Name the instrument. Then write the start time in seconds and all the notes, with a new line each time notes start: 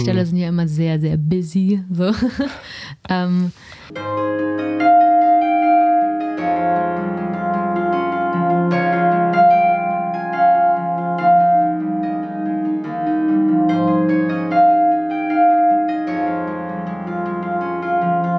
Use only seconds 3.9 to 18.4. harp
Already playing: G#3 C4 D#4 G#4 D#5 G#5 D#6
3.95 G#2 C5
4.17 G#4
4.39 D#4
4.58 C#4 D#5
4.80 D#4 F5
5.00 G#4 D#5
5.21 D#4 F5
5.41 G#4 G5
5.62 D#4 F5
5.80 G#4
6.01 G#3
6.20 G#4 D#5
6.37 F2 C#5
6.56 F4
6.76 G#3
6.97 G3
7.17 G#3
7.33 F4
7.54 G#3
7.76 F4
7.92 C#4
8.12 F4
8.33 F3
8.50 F4
8.71 C#2 C#5
8.93 F4
9.11 G#3
9.33 G3 F5
9.50 G#3 G5
9.69 F4
9.90 G#3
10.14 F4 G#5
10.32 C#4 F5
10.55 F4
10.76 F3
10.98 F4
11.18 D#2 F5
11.40 D#4
11.61 G#3
11.80 G3
12.03 G#3 D#5
12.23 D#4
12.46 G#3
12.65 D#4
12.84 D#2
13.06 D#4
13.28 G3
13.48 F3
13.69 G#2 C5
13.87 G#4
14.08 D#4 C#5
14.29 C#4 D#5
14.51 D#4 F5
14.70 G#4
14.91 D#4
15.10 G#4 G5
15.30 D#4 F5
15.50 G#4
15.70 G#3
15.88 G#4 D#5
16.07 F2 C#5
16.27 F4
16.47 G#3
16.69 G3
16.87 G#3
17.07 F4
17.26 G#3
17.42 F4
17.61 C#4
17.82 F4
18.01 F3
18.24 F4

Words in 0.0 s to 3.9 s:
Mhm. Alle sind ja immer sehr, sehr busy. So. ähm,